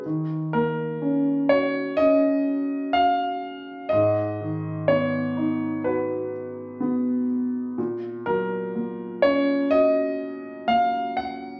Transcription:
X:1
M:4/4
L:1/8
Q:1/4=62
K:Ebm
V:1 name="Grand piano"
z B2 d e2 f2 | e2 d2 c3 z | z B2 d e2 f g |]
V:2 name="Upright piano"
E, B, D G D2 G2 | A,, E, C E G2 C2 | B,, G, B, D G2 B,2 |]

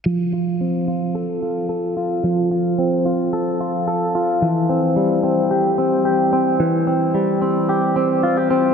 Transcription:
X:1
M:4/4
L:1/16
Q:1/4=110
K:F
V:1 name="Clean electric guitar"
F,2 F2 C2 F2 A2 F2 A2 F2 | F,2 F2 C2 F2 A2 F2 A2 F2 | E,2 C2 G,2 C2 G2 C2 G2 C2 | E,2 C2 G,2 C2 G2 C2 F G C2 |]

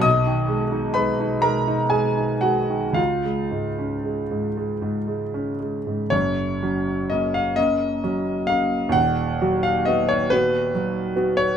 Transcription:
X:1
M:6/8
L:1/16
Q:3/8=42
K:F#
V:1 name="Grand piano"
[dd']4 [Bb]2 [Aa]2 [Gg]2 [Ff]2 | [Ee]8- [Ee]2 z2 | c4 d e d4 e2 | f3 e d c B4- B c |]
V:2 name="Grand piano" clef=bass
B,,, D, G, D G, D G, D G, D G, D, | C,, G, G,, C G, G,, G, G,, G, C G, G,, | [F,,,F,,]2 [F,C]2 [A,C]2 [A,C]2 [F,C]2 [A,C]2 | [D,,,D,,]2 [F,F]2 [B,F]2 [B,F]2 [F,F]2 [B,F]2 |]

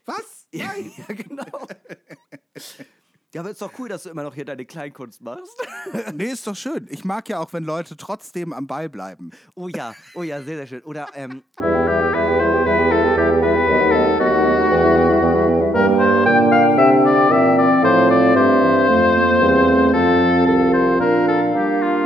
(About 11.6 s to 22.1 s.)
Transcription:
X:1
M:4/4
L:1/16
Q:1/4=115
K:Em
V:1 name="Flute"
e g e g e g e g e g e g e g e g | ^d f d f d f d f g e g e g e g e | [K:F] g4 g8 g4 | f4 e4 f4 f4 |
f8 f8 |]
V:2 name="Oboe"
E2 G2 B2 c2 B2 A2 G2 B2- | B2 A2 F8- F2 z2 | [K:F] B2 c2 g2 f2 e2 d2 e2 d2 | c2 d2 c12 |
A4 A2 c2 B2 A2 G2 F2 |]
V:3 name="Clarinet"
E G E G E G E G E G E G E G E G | B, ^D B, D B, D B, D B, E B, E B, E B, E | [K:F] B,8 C4 C4 | C8 A,2 B,2 C4 |
C8 D4 D4 |]
V:4 name="French horn" clef=bass
G, B, G, B, G, B, G, B, G, B, G, B, G, B, G, B, | F, A, F, A, F, A, F, A, E, G, E, G, E, G, E, G, | [K:F] G,4 D,8 E,4 | F,4 A,2 E,2 F,4 G,2 A,2 |
F,2 F,8- F,2 G,4 |]
V:5 name="Bassoon" clef=bass
E,,4 E,,4 E,,4 E,,4 | ^D,,4 D,,4 E,,4 E,,4 | [K:F] G,,4 B,,4 C,4 B,,4 | A,,4 G,,4 F,,4 E,,4 |
F,,4 C,,4 B,,4 B,4 |]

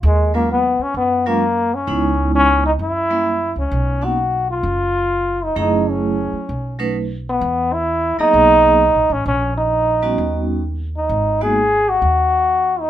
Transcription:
X:1
M:4/4
L:1/8
Q:"Swing" 1/4=130
K:Cblyd
V:1 name="Trombone"
A, B, C D C B,2 D- | D2 D E _F3 D- | D ^F2 =F4 ^D | E D4 z2 =B,- |
=B, =E2 ^D4 _D | D E4 z2 E- | E A2 G4 E |]
V:2 name="Vibraphone"
z [G,A,B,DF] z3 [G,A,B,DF] z2 | [A,CDE_F]3 z2 [=G,B,DF] z2 | z [^A,=B,^C^D^F] z6 | [G,=A,D_F_A]3 z2 [^F,=A,^C^D=B] z2 |
z3 [^F,^A,=B,^D^G]3 z2 | z3 [=G,CDE_G]3 z2 | z [A,B,CEG] z6 |]
V:3 name="Upright bass" clef=bass
E,,3 z G,,4 | D,,4 G,,3 D,, | =B,,,4 ^F,,,4 | G,,,3 z =B,,,4 |
=E,,3 z =B,,,2- (3B,,, ^A,,, =A,,, | B,,,4 E,,4 | A,,,4 E,,4 |]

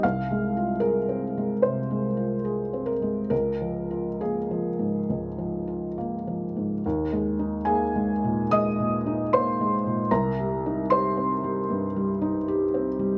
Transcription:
X:1
M:4/4
L:1/8
Q:1/4=74
K:Ebmix
V:1 name="Felt piano"
f2 B2 c3 B | B2 A4 z2 | z2 [Aa]2 [ee']2 [cc']2 | [Bb]2 [cc']6 |]
V:2 name="Felt piano" clef=bass
(3C,, A, F (3A C A, (3C, A, F (3A C A, | (3D,, F, F (3B, F, A,, (3D,, F, F (3B, F, A,, | (3E,, A, E (3B, A, B,, (3A, B,, E (3B, A, B,, | (3C,, G, E (3G C G, (3G,, G, E (3G C G, |]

